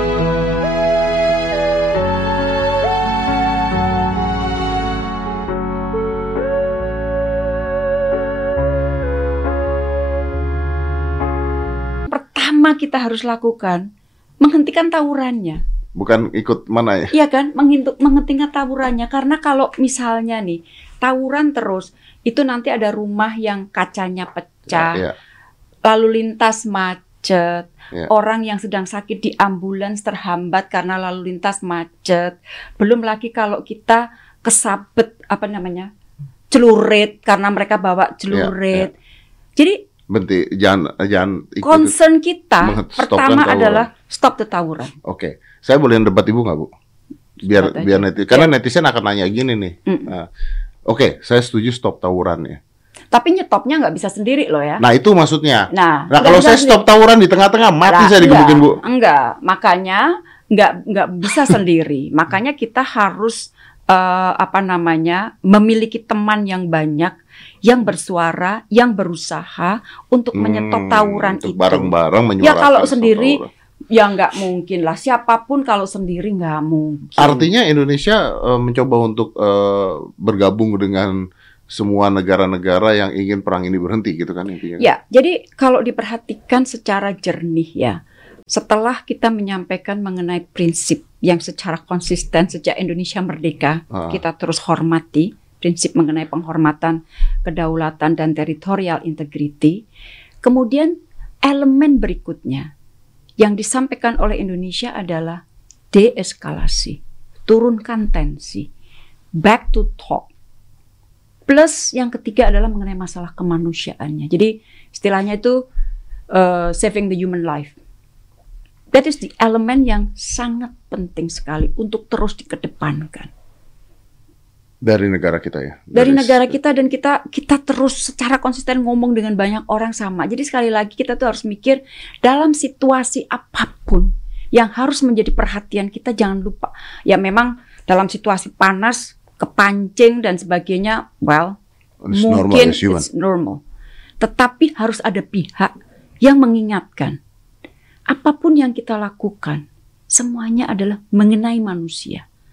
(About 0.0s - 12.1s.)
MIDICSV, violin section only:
0, 0, Header, 1, 2, 480
1, 0, Start_track
1, 0, Key_signature, 3, "minor"
1, 0, Tempo, 882353
1, 1056, Time_signature, 4, 2, 24, 8
1, 2977, Key_signature, 3, "minor"
1, 6564, End_track
2, 0, Start_track
2, 0, Title_t, "Violin section"
2, 0, Program_c, 0, 48
2, 0, Note_on_c, 0, 64, 82
2, 0, Note_on_c, 0, 76, 88
2, 315, Note_off_c, 0, 76, 0
2, 316, Note_off_c, 0, 64, 0
2, 342, Note_on_c, 0, 68, 81
2, 343, Note_on_c, 0, 80, 87
2, 1045, Note_off_c, 0, 68, 0
2, 1045, Note_off_c, 0, 80, 0
2, 1058, Note_on_c, 0, 69, 81
2, 1060, Note_on_c, 0, 81, 96
2, 2236, Note_off_c, 0, 69, 0
2, 2237, Note_off_c, 0, 81, 0
2, 2254, Note_on_c, 0, 78, 87
2, 2256, Note_on_c, 0, 66, 77
2, 2961, Note_off_c, 0, 78, 0
2, 2962, Note_off_c, 0, 66, 0
2, 6564, End_track
0, 0, End_of_file